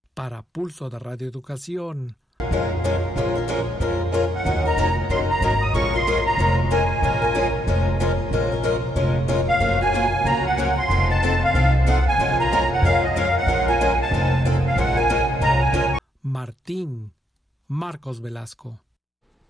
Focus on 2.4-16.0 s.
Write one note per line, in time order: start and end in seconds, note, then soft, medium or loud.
2.51 3.03 F2 medium
2.51 2.72 F3 medium
2.51 2.72 G#3 medium
2.51 2.72 C#4 medium
2.51 2.72 F4 medium
2.51 2.72 A#4 medium
2.84 2.95 F3 medium
2.84 2.95 G#3 medium
2.84 2.95 C#4 medium
2.84 2.95 F4 medium
2.84 2.95 A#4 medium
3.16 3.67 A#1 medium
3.16 3.35 F3 medium
3.16 3.35 G#3 medium
3.16 3.35 C#4 medium
3.16 3.36 F4 medium
3.16 3.34 A#4 medium
3.35 3.48 C#4 soft
3.35 3.48 F4 soft
3.35 3.47 A#4 soft
3.48 3.59 F3 medium
3.48 3.59 G#3 medium
3.48 3.59 C#4 medium
3.48 3.59 F4 medium
3.48 3.59 A#4 medium
3.80 4.32 F2 medium
3.80 4.01 F3 medium
3.80 4.01 G#3 medium
3.80 4.01 C#4 medium
3.80 4.01 F4 medium
3.80 4.01 A#4 medium
4.14 4.24 F3 medium
4.14 4.24 G#3 medium
4.14 4.24 C#4 medium
4.14 4.24 F4 medium
4.14 4.25 A#4 medium
4.35 4.64 F#5 medium
4.45 4.71 D#2 medium
4.45 4.64 D#3 medium
4.45 4.64 F#3 medium
4.45 4.64 C#4 medium
4.45 4.65 D#4 medium
4.45 4.64 A#4 medium
4.65 4.78 C#4 soft
4.65 4.77 D#4 soft
4.65 4.77 A#4 soft
4.65 4.96 A#5 medium
4.77 5.04 F1 medium
4.77 4.88 D#3 medium
4.77 4.88 F#3 medium
4.77 4.89 C#4 medium
4.77 4.89 D#4 medium
4.77 4.89 A#4 medium
5.09 5.37 F#1 medium
5.09 5.30 D#3 medium
5.09 5.30 F#3 medium
5.09 5.30 C#4 medium
5.09 5.30 D#4 medium
5.09 5.30 A#4 medium
5.09 5.19 C6 medium
5.30 5.63 A#5 medium
5.41 5.69 G#1 medium
5.41 5.53 D#3 medium
5.41 5.53 F#3 medium
5.41 5.53 C#4 medium
5.41 5.53 D#4 medium
5.41 5.53 A#4 medium
5.62 5.73 D#6 medium
5.74 6.25 A#1 medium
5.74 5.93 F3 medium
5.74 5.93 G#3 medium
5.74 5.93 C#4 medium
5.74 5.93 F4 medium
5.74 5.92 A#4 medium
5.74 5.94 C#6 medium
5.94 6.07 C#4 soft
5.94 6.06 F4 soft
5.94 6.06 A#4 soft
5.94 6.24 C6 medium
6.07 6.17 F3 medium
6.07 6.17 G#3 medium
6.07 6.18 C#4 medium
6.07 6.18 F4 medium
6.07 6.18 A#4 medium
6.26 6.56 A#5 medium
6.37 6.89 F1 medium
6.37 6.59 F3 medium
6.37 6.59 G#3 medium
6.37 6.59 C#4 medium
6.37 6.60 F4 medium
6.37 6.60 A#4 medium
6.71 6.81 F3 medium
6.71 6.82 G#3 medium
6.71 6.82 C#4 medium
6.71 6.82 F4 medium
6.71 6.82 A#4 medium
6.71 7.01 G#5 medium
7.02 7.54 A#1 medium
7.02 7.22 F3 medium
7.02 7.22 G#3 medium
7.02 7.22 C#4 medium
7.02 7.22 F4 medium
7.02 7.21 A#4 medium
7.02 7.51 G#5 medium
7.22 7.34 C#4 soft
7.22 7.34 F4 soft
7.22 7.34 A#4 soft
7.35 7.46 F3 medium
7.35 7.46 G#3 medium
7.35 7.46 C#4 medium
7.35 7.46 F4 medium
7.35 7.46 A#4 medium
7.67 8.19 F1 medium
7.67 7.88 F3 medium
7.67 7.88 G#3 medium
7.67 7.88 C#4 medium
7.67 7.88 F4 medium
7.67 7.88 A#4 medium
8.00 8.11 F3 medium
8.00 8.11 G#3 medium
8.00 8.11 C#4 medium
8.00 8.12 F4 medium
8.00 8.12 A#4 medium
8.31 8.83 A#1 medium
8.31 8.51 F3 medium
8.31 8.51 G#3 medium
8.31 8.51 C#4 medium
8.31 8.51 F4 medium
8.31 8.51 A#4 medium
8.52 8.63 C#4 soft
8.52 8.64 F4 soft
8.52 8.64 A#4 soft
8.63 8.75 F3 medium
8.63 8.75 G#3 medium
8.63 8.75 C#4 medium
8.63 8.75 F4 medium
8.63 8.75 A#4 medium
8.96 9.48 F1 medium
8.96 9.16 F3 medium
8.96 9.16 G#3 medium
8.96 9.16 C#4 medium
8.96 9.17 F4 medium
8.96 9.17 A#4 medium
9.28 9.39 F3 medium
9.28 9.39 G#3 medium
9.28 9.40 C#4 medium
9.28 9.40 F4 medium
9.28 9.40 A#4 medium
9.48 9.78 F5 medium
9.60 10.12 F#1 medium
9.60 9.79 C#3 medium
9.60 9.79 F3 medium
9.60 9.81 F#3 medium
9.60 9.79 A#3 medium
9.60 9.80 C#4 medium
9.60 9.82 F4 medium
9.60 9.80 F#4 medium
9.60 9.82 A#4 medium
9.81 9.94 A#3 soft
9.81 9.94 C#4 soft
9.81 9.93 F#4 soft
9.81 10.27 G#5 medium
9.92 10.05 C#3 medium
9.92 10.05 F3 medium
9.92 10.04 F#3 medium
9.92 10.05 A#3 medium
9.92 10.05 C#4 medium
9.92 10.04 F4 medium
9.92 10.05 F#4 medium
9.92 10.04 A#4 medium
10.24 10.76 C#2 medium
10.24 10.46 C#3 soft
10.24 10.46 F3 medium
10.24 10.45 F#3 medium
10.24 10.46 A#3 medium
10.24 10.46 C#4 medium
10.24 10.46 F4 medium
10.24 10.47 F#4 medium
10.24 10.46 A#4 medium
10.24 10.46 A#5 medium
10.46 10.79 F#5 medium
10.57 10.69 C#3 medium
10.57 10.69 F3 medium
10.57 10.68 F#3 medium
10.57 10.69 A#3 medium
10.57 10.69 C#4 medium
10.57 10.69 F4 medium
10.57 10.70 F#4 medium
10.57 10.69 A#4 medium
10.78 11.08 C6 medium
10.89 11.41 F1 medium
10.89 11.09 F3 medium
10.89 11.09 C4 medium
10.89 11.09 D#4 medium
10.89 11.09 A4 medium
11.10 11.22 C4 soft
11.10 11.23 D#4 soft
11.10 11.22 A4 soft
11.10 11.43 A5 medium
11.23 11.33 F3 medium
11.23 11.34 C4 medium
11.23 11.34 D#4 medium
11.23 11.34 A4 medium
11.44 11.73 F5 medium
11.54 12.06 C2 medium
11.54 11.75 F3 medium
11.54 11.75 C4 medium
11.54 11.75 D#4 medium
11.54 11.75 A4 medium
11.86 11.97 F3 medium
11.86 11.98 C4 medium
11.86 11.98 D#4 medium
11.86 11.98 A4 medium
11.86 12.05 F#5 medium
12.08 12.37 G#5 medium
12.18 12.70 A#1 medium
12.18 12.38 F3 medium
12.18 12.38 G#3 medium
12.18 12.38 C#4 medium
12.18 12.38 F4 medium
12.18 12.39 A#4 medium
12.40 12.52 C#4 soft
12.40 12.52 F4 soft
12.40 12.51 A#4 medium
12.40 12.69 A#5 medium
12.53 12.63 F3 medium
12.53 12.63 G#3 medium
12.53 12.63 C#4 medium
12.53 12.63 F4 medium
12.53 12.63 A#4 medium
12.73 12.85 F#5 medium
12.82 13.34 F2 medium
12.82 13.04 F3 medium
12.82 13.05 G#3 medium
12.82 13.04 F5 medium
12.86 13.05 C#4 medium
12.86 13.05 F4 medium
12.86 13.05 A#4 medium
13.04 13.16 D#5 medium
13.16 13.27 F3 medium
13.16 13.27 G#3 medium
13.16 13.27 C#4 medium
13.16 13.27 F4 medium
13.16 13.27 A#4 medium
13.16 13.36 F5 medium
13.37 13.66 F#5 medium
13.46 13.99 A#1 medium
13.46 13.67 F3 medium
13.46 13.67 G#3 medium
13.46 13.67 C#4 medium
13.46 13.68 F4 medium
13.46 13.67 A#4 medium
13.68 13.80 C#4 soft
13.68 13.80 F4 soft
13.68 13.80 A#4 medium
13.68 13.98 G#5 medium
13.81 13.91 F3 medium
13.81 13.91 G#3 medium
13.81 13.91 C#4 medium
13.81 13.92 F4 medium
13.81 13.92 A#4 medium
14.02 14.43 A5 medium
14.11 14.63 F1 medium
14.11 14.33 F3 medium
14.11 14.33 C4 medium
14.11 14.34 D#4 medium
14.11 14.34 A4 medium
14.45 14.56 F3 medium
14.45 14.56 C4 medium
14.45 14.56 D#4 medium
14.45 14.56 A4 medium
14.67 14.79 F5 medium
14.76 15.28 A#1 medium
14.76 14.96 F3 medium
14.76 14.96 G#3 medium
14.76 14.96 C#4 medium
14.76 14.96 F4 medium
14.76 14.96 A#4 medium
14.76 14.97 F#5 medium
14.96 15.09 C#4 soft
14.96 15.09 F4 soft
14.96 15.09 A#4 medium
14.96 15.26 G#5 medium
15.10 15.20 F3 medium
15.10 15.20 G#3 medium
15.10 15.20 C#4 medium
15.10 15.20 F4 medium
15.10 15.20 A#4 medium
15.40 15.68 C2 medium
15.40 15.61 F3 medium
15.40 15.61 G#3 medium
15.40 15.62 C#4 medium
15.40 15.62 F4 medium
15.40 15.62 A#4 medium
15.40 15.62 A#5 loud
15.61 15.91 G#5 medium
15.73 15.99 C#2 medium
15.73 15.84 F3 medium
15.73 15.84 G#3 medium
15.73 15.84 C#4 medium
15.73 15.85 F4 medium
15.73 15.85 A#4 medium
15.94 15.99 C#6 medium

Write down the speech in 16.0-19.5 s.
Martín Marcos Velasco.